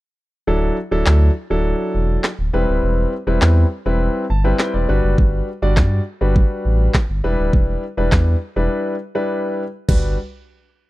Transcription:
0.47 D1 F#3 D4 E4 A4
0.91 D1 F#3 D4 E4 A4
1.06 D2, snare, clap
1.50 D1 F#3 D4 E4 A4
1.94 E1
2.24 snare, clap
2.39 D1
2.53 E1 G3 C4 E4 B4
2.68 D1
2.83 E1
3.27 E1 G3 C4 E4 B4
3.42 E2, snare, clap
3.86 E1 G3 C4 E4 B4
4.30 G1 A5
4.44 G3 C4 E4 B4
4.59 G5, snare, clap
4.74 E1 D5
4.89 G1 G3 D4 F#4 B4
5.03 F#1
5.18 G1, kick
5.62 G1 G3 D4 F#4 D5
5.77 G2, kick, snare, clap
6.21 G1 G3 D4 F#4 B4
6.36 kick
6.65 A1
6.94 kick, snare, clap
7.09 G1
7.24 E1 G3 D4 E4 B4
7.39 D1
7.53 E1, kick
7.97 E1 G3 D4 E4 B4
8.12 E2, kick, snare, clap
8.56 E1 G3 D4 E4 B4
9.15 G3 D4 E4 B4
9.88 G1 G3 D4 F#4 B4, kick, floor tom, crash

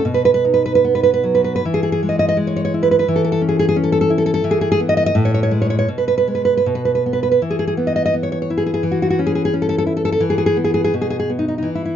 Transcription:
0.05 B2
0.14 B4
0.25 B4
0.34 B4
0.45 D#4
0.54 B4
0.66 B4
0.75 B4
0.85 B3
0.95 B4
1.03 B4
1.14 B4
1.24 F#3
1.35 B4
1.44 B4
1.56 B4
1.65 E3
1.74 G#4
1.83 G#4
1.92 G#4
2.03 G#3
2.09 D#5
2.19 D#5
2.29 D#5
2.37 G#3
2.47 C#5
2.56 C#5
2.65 C#5
2.74 E4
2.83 B4
2.91 B4
2.99 B4
3.08 E3
3.16 A4
3.24 A4
3.32 A4
3.42 C#4
3.49 G#4
3.59 G#4
3.69 G#4
3.76 C#4
3.84 A4
3.92 A4
4.01 A4
4.10 E4
4.18 A4
4.26 A4
4.34 A4
4.44 E3
4.51 G#4
4.61 G#4
4.72 G#4
4.80 B3
4.89 D#5
4.97 D#5
5.06 D#5
5.15 A2
5.25 C#5
5.34 C#5
5.43 C#5
5.51 G#3
5.62 C#5
5.70 C#5
5.79 C#5
5.88 B2
5.98 B4
6.08 B4
6.18 B4
6.28 G#3
6.35 B4
6.45 B4
6.57 B4
6.66 B2
6.75 B4
6.85 B4
6.95 B4
7.06 B3
7.13 B4
7.23 B4
7.32 B4
7.42 E3
7.50 G#4
7.59 G#4
7.67 G#4
7.77 B3
7.87 D#5
7.96 D#5
8.06 D#5
8.14 B3
8.23 C#5
8.32 C#5
8.42 C#5
8.50 E4
8.58 G#4
8.66 G#4
8.74 G#4
8.83 E3
8.91 F#4
9.02 F#4
9.10 F#4
9.19 C#4
9.27 G#4
9.35 G#4
9.45 G#4
9.54 C#4
9.62 A4
9.69 A4
9.78 A4
9.87 E4
9.97 A4
10.05 A4
10.12 A4
10.20 E3
10.30 G#4
10.38 G#4
10.46 G#4
10.57 B3
10.64 G#4
10.74 G#4
10.84 G#4
10.94 B2
11.01 G#4
11.10 G#4
11.20 G#4
11.30 B3
11.39 D#4
11.48 D#4
11.58 D#4
11.63 E3
11.75 E4
11.85 E4

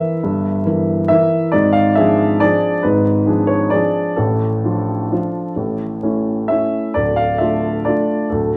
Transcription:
Already playing: E3 E4 A#4 E5
0.23 G1 G2
0.65 E3 E4 A#4
1.08 E3 E4 A#4 E5
1.52 G#1 G#2 D5
1.73 F5
1.95 F3 D4 G#4 E5
2.40 F3 D4 G#4 D5
2.82 G#1 G#2 B4
3.26 F3 D4 G#4
3.47 C#5
3.70 F3 D4 G#4 D5
4.16 A1 A2 A4
4.64 F3 D4 F4
5.11 F3 D4 F4
5.56 A1 A2
6.03 A3 C#4 E4
6.48 A3 C#4 E4 E5
6.94 D1 D2 D5
7.16 F5
7.38 A3 D4 F4 E5
7.85 A3 D4 F4 D5
8.30 D1 D2 A4

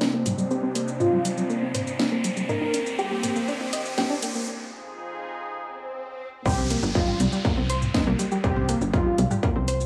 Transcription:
Already playing: C3 C4 D4 D#4, riser
0.01 D#4, snare, shaker
0.13 A#3
0.26 G3, open hi-hat, mid tom, shaker
0.38 G3, shaker
0.51 C4 G4, shaker
0.63 C4
0.75 A#3, open hi-hat, shaker
0.88 shaker
1.00 D#4 F4, mid tom, shaker
1.12 G3
1.25 G3, open hi-hat, shaker
1.37 G3, shaker
1.50 A#3, shaker
1.62 C4
1.74 C5, open hi-hat, mid tom, shaker
1.87 shaker
1.99 D#4, snare, shaker
2.12 A#3
2.24 G3, open hi-hat, shaker
2.37 G3, shaker
2.49 D#2 D#3 C4 D#4 G4 A#4, mid tom, shaker
2.61 D#4
2.74 D4, open hi-hat, shaker
2.86 shaker
2.99 G4, shaker
3.11 A#3
3.23 A#3, open hi-hat, mid tom, shaker
3.36 A#3, shaker
3.48 D4, shaker
3.61 D#4
3.73 D#5, open hi-hat, shaker
3.85 shaker
3.98 G4, snare, mid tom, shaker
4.10 D4
4.22 A#3, open hi-hat, shaker
4.35 A#3, shaker
4.47 F2 F3 D#4 G#4
5.46 swell
6.46 C2 C4 G4 C5, kick, downlifter, shaker
6.58 C4 C5
6.70 A#3 A#4, open hi-hat, shaker
6.83 G1, cross-stick, shaker
6.95 D#4 F4 D#5, kick, shaker
7.08 G3 G4, mid tom
7.20 C2 G3 G4, open hi-hat, shaker
7.32 G3 G4, shaker
7.45 A#3 A#4, kick, cross-stick, shaker
7.57 C2 C4 C5
7.70 C5 C6, open hi-hat, shaker
7.82 mid tom, shaker
7.94 D#4 D#5, kick, snare, shaker
8.07 C2 A#3 A#4, cross-stick
8.19 G3 G4, open hi-hat, shaker
8.32 G3 G4, shaker
8.44 C2 C4 G4 C5, kick, shaker
8.56 C4 C5, mid tom
8.69 A#3 A#4, cross-stick, open hi-hat, shaker
8.81 G1, shaker
8.93 D#4 F4 D#5, kick, shaker
9.06 G3 G4
9.18 C2 G3 G4, open hi-hat, shaker
9.31 G3 G4, cross-stick, mid tom, shaker
9.43 A#3 A#4, kick, shaker
9.56 C2 C4 C5
9.68 C5 C6, open hi-hat, shaker
9.80 shaker

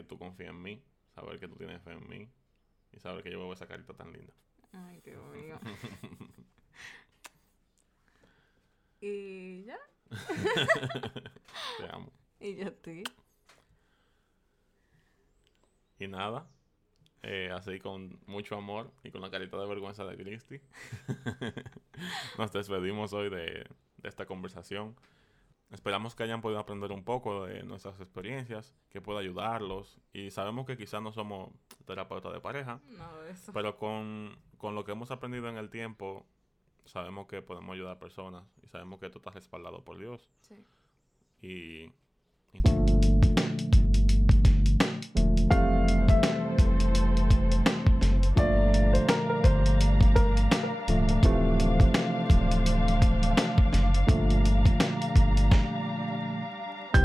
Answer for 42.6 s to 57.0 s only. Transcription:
42.64 G1 A#2 D3 F3 A3, kick, closed hi-hat
42.88 closed hi-hat
43.03 closed hi-hat
43.23 kick, closed hi-hat
43.37 snare, closed hi-hat
43.59 closed hi-hat
43.73 G1, kick, closed hi-hat
43.94 closed hi-hat
44.09 closed hi-hat
44.29 kick, closed hi-hat
44.45 kick, snare, closed hi-hat
44.66 closed hi-hat
44.80 snare, closed hi-hat
45.02 closed hi-hat
45.15 E1 A#2 D3 F3 A3, closed hi-hat
45.37 closed hi-hat
45.50 F1 F2 C3 E3 G3 A3 C4 A4 C5 F5, kick, closed hi-hat
45.88 closed hi-hat
46.08 E5, kick, closed hi-hat
46.23 snare, closed hi-hat
46.58 F1, kick, closed hi-hat
46.80 closed hi-hat
46.95 closed hi-hat
47.17 closed hi-hat
47.31 kick, closed hi-hat
47.52 closed hi-hat
47.66 snare, closed hi-hat
47.86 kick
48.01 F#1, snare, closed hi-hat
48.23 closed hi-hat
48.36 G1 A#2 D3 F3 G3 A3 D4 D5 F5 A#5, kick, closed hi-hat
48.74 closed hi-hat
48.93 C5, closed hi-hat
49.09 A#4, snare, closed hi-hat
49.29 A#4
49.44 G1 C5, kick, closed hi-hat
49.66 closed hi-hat
49.81 closed hi-hat
50.01 kick, closed hi-hat
50.15 A#4, kick, closed hi-hat
50.37 closed hi-hat
50.51 snare, closed hi-hat
50.88 C#1 A#2 D3 F3 A3, closed hi-hat
51.09 closed hi-hat
51.23 D1 C3 D3 E3 F3 A3 C5, kick, closed hi-hat
51.60 closed hi-hat
51.80 kick, closed hi-hat
51.94 snare, closed hi-hat
52.30 D1, kick, closed hi-hat
52.51 closed hi-hat
52.66 closed hi-hat
52.88 closed hi-hat
53.02 kick, closed hi-hat
53.23 closed hi-hat
53.37 snare, closed hi-hat
53.58 kick
53.73 F#1, snare, closed hi-hat
53.94 closed hi-hat
54.07 G1 A#2 D3 F3 G3 A3 A#5, kick, closed hi-hat
54.30 closed hi-hat
54.46 closed hi-hat
54.66 kick, closed hi-hat
54.80 snare, closed hi-hat
55.02 closed hi-hat
55.16 G1, kick, closed hi-hat
55.37 closed hi-hat
55.51 kick, snare
56.94 C2 C3 E3 G3 C4 G4 E5 G6, kick, closed hi-hat

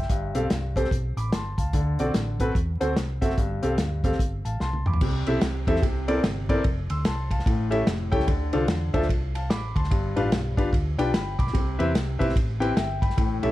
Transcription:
Already playing: E5 G5
0.02 snare
0.09 G1 G2, kick, closed hi-hat
0.35 B1 C4 G4 A4 F5, closed hi-hat
0.50 C2, snare, closed hi-hat
0.76 C4 G4 A4 C5, kick, closed hi-hat
0.84 snare
0.91 B1, kick, closed hi-hat
1.16 A1 B5 D6, closed hi-hat
1.32 G1 A5 C6, snare, closed hi-hat
1.58 C#2 F5 A5, kick, closed hi-hat
1.73 D2 D3, kick, closed hi-hat
1.99 B1 C4 F#4 A4 D5, closed hi-hat
2.14 A1, snare, closed hi-hat
2.40 C4 F#4 A4 B4, kick, closed hi-hat
2.55 E2, kick, closed hi-hat
2.80 D2 C4 F#4 A4 C5, closed hi-hat
2.96 C2, snare, closed hi-hat
3.21 F#1 C4 F#4 A4 E5, kick, closed hi-hat
3.30 snare
3.37 G1 G2, kick, closed hi-hat
3.62 C2 C4 G4 A4 F5, closed hi-hat
3.78 D2, snare, closed hi-hat
4.04 C4 G4 A4 F5, kick, closed hi-hat
4.12 snare
4.19 G1, kick, closed hi-hat
4.45 A1 F5 A5, closed hi-hat
4.60 C2 A5 C6, snare
4.73 high tom
4.86 E2 B5 D6, mid tom
4.93 floor tom
5.01 C2 C3, kick, crash
5.27 B1 C4 E4 G4 A4 E5, ride
5.41 C2, snare, ride
5.67 E2 C4 E4 G4 A4 E5, kick, ride
5.76 snare
5.82 C2 C3, kick, ride
6.08 C4 E4 A4 A#4 D5, ride
6.24 G1, snare, ride
6.49 C4 E4 A4 A#4 D5, kick, ride
6.64 F1, kick, ride
6.90 D2 C6 E6, ride
7.05 A5 C6, snare, ride
7.31 F5 A5, kick, ride
7.39 snare
7.46 A1 A2, kick, ride
7.70 C#4 E4 G4 A4 E5, ride
7.87 F1, snare, ride
8.11 C#2 C#4 E4 G4 A4 G5, kick, ride
8.20 snare
8.27 D2 D3, kick, ride
8.53 C2 D4 F4 A4 C5 F5, ride
8.68 E2, snare, ride
8.94 D2 D4 F4 A4 C5 E5, kick, ride
9.02 snare
9.09 C2, kick, ride
9.35 F5 A5, ride
9.50 A1 B5 D6, snare, ride
9.75 D2 A5 C6, kick, ride
9.84 snare
9.91 G1 G2, kick, ride
10.16 A1 D4 F4 G4 B4 F5, ride
10.32 B1, snare, ride
10.57 G1 D4 F4 G4 B4 F5, kick, ride
10.72 D2, kick, ride
10.98 B1 D4 F4 G4 B4 G5, ride
11.14 B5, snare, ride
11.39 B1 B5 D6, kick, ride
11.47 snare
11.53 C2 C3, kick, ride
11.79 E2 C4 E4 G4 B4 E5, ride
11.95 C2, snare, ride
12.19 B1 C4 E4 G4 B4 E5, kick, ride
12.29 snare
12.36 A1, kick, ride
12.60 C4 E4 G4 B4 G5, ride
12.77 G1 E5, snare, ride
13.02 G5 B5, kick, ride
13.10 snare
13.17 A1 A2, kick, ride
13.43 B1 C#4 E4 G4 A4 E5, ride

